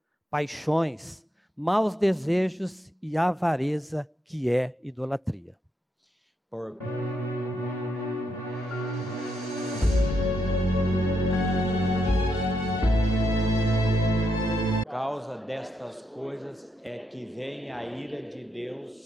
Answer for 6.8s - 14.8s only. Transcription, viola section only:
6.83 7.19 D4 soft
6.83 7.19 F#4 soft
7.20 7.56 D4 soft
7.20 7.56 F#4 soft
7.57 7.94 D4 soft
7.57 7.94 F#4 soft
7.95 8.32 D4 soft
7.95 8.32 F#4 soft
8.33 8.69 D4 soft
8.33 8.69 F#4 soft
8.70 9.06 D4 soft
8.70 9.06 F#4 soft
9.07 9.44 D4 soft
9.07 9.44 F#4 soft
9.45 9.82 D4 soft
9.45 9.82 F#4 soft
9.83 14.84 A3 soft
9.83 12.79 F#4 soft
12.83 14.84 E4 soft

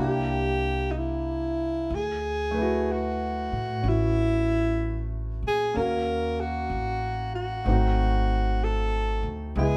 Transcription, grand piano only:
0.00 1.90 A#3 soft
0.00 1.91 D4 soft
0.00 1.92 E4 soft
0.00 1.93 G4 soft
2.51 5.73 A3 medium
2.51 5.75 B4 soft
2.58 5.76 E4 soft
2.58 3.85 F#4 medium
3.82 5.74 C#4 soft
3.82 5.76 F#4 soft
5.74 7.65 A#3 soft
5.74 7.65 C#4 soft
5.74 7.66 F5 soft
5.79 7.67 F#4 soft
7.64 9.55 A3 soft
7.64 9.56 C4 soft
7.64 9.56 D#4 soft
7.70 9.57 F#4 medium
9.57 9.76 G#3 medium
9.57 9.76 B3 soft
9.57 9.76 E4 medium
9.57 9.76 D#5 soft

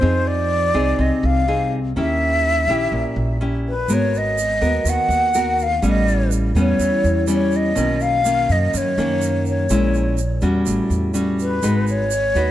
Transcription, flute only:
0.00 0.29 C5 medium
0.27 1.02 D5 medium
1.01 1.27 D#5 medium
1.25 1.73 F5 medium
1.99 3.38 E5 loud
3.68 3.95 B4 medium
3.93 4.19 C#5 medium
4.18 4.91 D#5 medium
4.89 5.64 F#5 medium
5.62 5.85 F5 medium
5.89 6.31 D#5 medium
6.61 7.27 C#5 medium
7.33 7.58 C#5 medium
7.56 8.03 D#5 medium
8.02 8.53 F5 loud
8.52 8.79 D#5 medium
8.77 9.48 C#5 medium
9.49 10.40 C#5 medium
11.42 11.85 B4 medium
11.90 12.50 C#5 medium

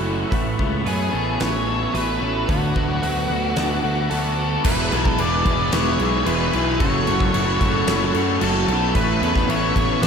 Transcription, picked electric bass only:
0.00 0.23 F#1 medium
0.32 0.54 A1 medium
0.59 0.82 C#2 medium
0.86 1.09 F#2 medium
1.13 1.36 A1 medium
1.40 1.86 A1 medium
1.94 2.17 A1 medium
2.21 2.44 A1 medium
2.49 2.71 D2 medium
2.76 2.98 D2 medium
3.03 3.25 D2 medium
3.30 3.52 D2 medium
3.57 3.79 D2 medium
3.84 4.06 D2 medium
4.11 4.56 D2 medium
4.65 4.88 E1 loud
4.92 5.15 B1 medium
5.19 5.42 E1 medium
5.45 5.68 E1 medium
5.73 5.96 E1 loud
6.00 6.22 B1 medium
6.26 6.49 E1 loud
6.54 6.77 B1 medium
6.80 7.03 F#1 loud
7.08 7.30 F#1 medium
7.34 7.57 F#1 medium
7.61 7.84 F#1 medium
7.87 8.10 F#1 loud
8.14 8.37 F#2 medium
8.41 8.64 F#1 medium
8.68 8.91 B1 loud
8.95 9.18 A1 loud
9.21 9.44 E2 medium
9.47 9.71 A1 loud
9.76 9.99 A1 medium
10.02 10.07 A1 medium

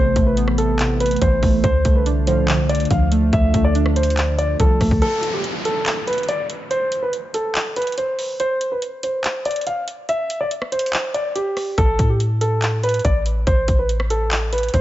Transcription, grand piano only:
0.00 0.25 C5 loud
0.26 0.35 B4 medium
0.58 0.98 A4 medium
1.00 1.17 B4 medium
1.22 1.61 C5 medium
1.64 1.94 C5 loud
1.96 2.04 B4 medium
2.27 2.67 C5 medium
2.69 2.86 D5 medium
2.91 3.07 F5 medium
3.33 3.63 E5 loud
3.64 3.73 D5 medium
3.96 4.36 C5 medium
4.38 4.55 D5 medium
4.60 4.99 A4 medium
5.02 5.32 A4 loud
5.33 5.42 G4 medium
5.65 6.05 A4 medium
6.07 6.24 B4 medium
6.29 6.45 D5 medium
6.71 7.00 C5 loud
7.02 7.11 B4 medium
7.34 7.74 A4 medium
7.76 7.93 B4 medium
7.98 8.37 C5 medium
8.40 8.70 C5 loud
8.72 8.80 B4 medium
9.03 9.43 C5 medium
9.46 9.62 D5 medium
9.67 9.83 F5 medium
10.09 10.39 E5 loud
10.41 10.49 D5 medium
10.72 11.12 C5 medium
11.14 11.31 D5 medium
11.35 11.75 G4 medium
11.78 12.08 A4 loud
12.10 12.18 G4 medium
12.41 12.81 A4 medium
12.83 13.00 B4 loud
13.05 13.21 D5 medium
13.47 13.77 C5 loud
13.79 13.87 B4 medium
14.10 14.50 A4 medium
14.53 14.69 B4 medium
14.74 14.81 C5 medium

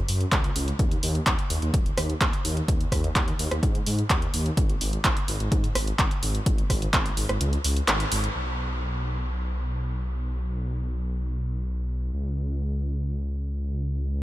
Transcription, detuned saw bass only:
0.09 0.25 F#2 medium
0.32 0.49 C#2 medium
0.56 0.72 C#2 medium
0.79 0.96 D#2 medium
1.03 1.20 D#2 loud
1.27 1.35 D#2 loud
1.50 1.59 D#2 medium
1.62 1.70 D#2 medium
1.74 1.90 D#1 medium
1.97 2.14 D#2 medium
2.21 2.29 D#2 medium
2.45 2.61 D#2 medium
2.68 2.85 D#2 medium
2.92 3.08 D#2 loud
3.16 3.32 D#2 loud
3.39 3.48 D#2 loud
3.51 3.59 D#2 medium
3.63 3.79 G#2 loud
3.87 4.03 G#2 medium
4.10 4.27 D#2 medium
4.34 4.50 D#2 medium
4.57 4.74 G#1 loud
4.81 4.97 G#1 medium
5.05 5.13 G#1 loud
5.28 5.36 G#1 medium
5.40 5.48 G#1 medium
5.52 5.68 G#2 medium
5.75 5.92 G#1 medium
5.99 6.07 G#1 medium
6.23 6.39 G#1 medium
6.46 6.63 G#1 medium
6.70 6.86 G#1 medium
6.93 7.10 G#1 loud
7.17 7.25 G#1 loud
7.29 7.37 G#1 medium
7.41 7.57 C#2 loud
7.64 7.81 C#2 medium
7.88 8.05 G#1 medium
8.12 8.28 G#1 medium
8.35 12.11 B1 medium
12.13 14.22 C#2 medium

